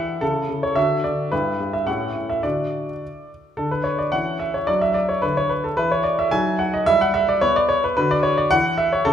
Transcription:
Already playing: E3 E4 G4 E5 F#5
0.21 C#3 E4 A4
0.49 C#3
0.63 C#5
0.76 D3 F#4 A4 E5
1.04 D3 D5
1.32 G2 E4 G4 B4
1.60 G2
1.73 E5
1.87 A2 C#4 G4 F#5
2.16 A2
2.29 E5
2.43 D3 D4 F#4 D5
3.57 D3 D4 A4
3.71 B4
3.84 C#5
3.98 D5
4.12 E3 C#4 F#5
4.39 E5
4.54 C#5
4.67 F#3 D4 D5
4.81 E5
4.94 D5
5.09 C#5
5.22 D3 B4
5.37 C#5
5.49 B4
5.64 A4
5.77 E3 E4 B4
5.91 C#5
6.04 D5
6.19 E5
6.31 F#3 D#4 G#5
6.59 F#5
6.74 D#5
6.86 G3 E4 E5
7.01 F#5
7.14 E5
7.29 D5
7.41 B3 C#5
7.56 D5
7.69 C#5
7.84 B4
7.97 D3 F#4 B4
8.11 D5
8.23 C#5
8.38 D5
8.51 E3 E4 F#5
8.78 E5
8.93 C#5
9.05 C#3 E4 A4

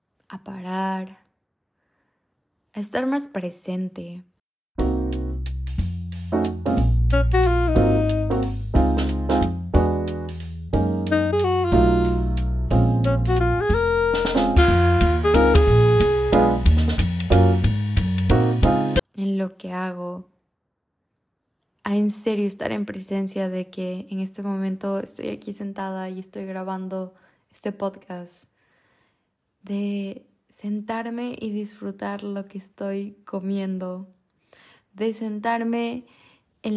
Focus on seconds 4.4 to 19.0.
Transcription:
4.78 C2 A#3 C4 D#4 F#4, kick, open hi-hat
5.12 closed hi-hat
5.46 closed hi-hat
5.67 open hi-hat
5.78 F2, kick, open hi-hat
6.12 open hi-hat
6.32 A3 C#4 D#4 F#4
6.44 closed hi-hat
6.65 A#2 G#3 C4 C#4 F4, open hi-hat
6.77 A#1, kick, open hi-hat
7.10 C#4, closed hi-hat
7.31 F#4, open hi-hat
7.43 closed hi-hat
7.47 F4
7.68 D#4
7.75 G#1 F#3 A#3 C4 F4, kick, open hi-hat
8.09 closed hi-hat
8.30 F#3 A#3 C4 F#4, open hi-hat
8.42 open hi-hat
8.74 C#2 G#3 C4 D#4 F4, kick, open hi-hat
8.97 snare
9.09 closed hi-hat
9.29 G#3 C4 D#4 F4, snare, open hi-hat
9.41 F2, closed hi-hat
9.73 E2 G#3 B3 D4 F#4, kick, open hi-hat
10.07 closed hi-hat
10.29 open hi-hat
10.40 open hi-hat
10.73 F#2 G#3 A#3 C#4 D#4, kick, open hi-hat
11.06 closed hi-hat
11.12 D#4
11.33 G#4
11.39 closed hi-hat
11.44 F#4
11.65 F4
11.72 B1 F#3 A3 D#4 F4, kick, open hi-hat
12.04 open hi-hat
12.37 closed hi-hat
12.71 A#1 G#3 C4 C#4 F4, kick, open hi-hat
13.04 C#4, closed hi-hat
13.25 F#4, open hi-hat
13.36 closed hi-hat
13.40 F4
13.57 G#4, muted upright bass stroke
13.69 F1, kick, open hi-hat
13.74 A#4
14.14 snare
14.25 snare
14.34 G#3 C4 C#4 F4, snare
14.56 F4, muted upright bass stroke, kick, crash
14.68 F2, kick
15.01 D#2, kick, hi-hat pedal, ride
15.24 G#4
15.34 C#2 G#3 C4 D#4 F4 A#4, kick, hi-hat pedal, ride
15.55 G#4, kick, ride
15.67 A#1
16.00 C2, kick, hi-hat pedal, ride
16.32 B1 G#3 B3 D4 F4, kick, ride
16.65 D#2, kick, ride
16.77 snare
16.88 snare
16.98 F2, kick, hi-hat pedal, ride
17.20 ride
17.30 F#2 F#3 A#3 C#4 F4, kick, hi-hat pedal, ride
17.64 G#2, kick, ride
17.96 F#2, kick, hi-hat pedal, ride
18.18 ride
18.29 A#2 A#3 C4 D#4 F#4, kick, ride
18.63 C#3 G#3 C4 D#4 F4, kick, ride
18.96 C#2, kick, hi-hat pedal, ride

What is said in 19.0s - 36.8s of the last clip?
en lo que hago, a en serio estar en presencia de que en este momento estoy aquí sentada y estoy grabando este podcast, de sentarme y disfrutar lo que estoy comiendo, de sentarme en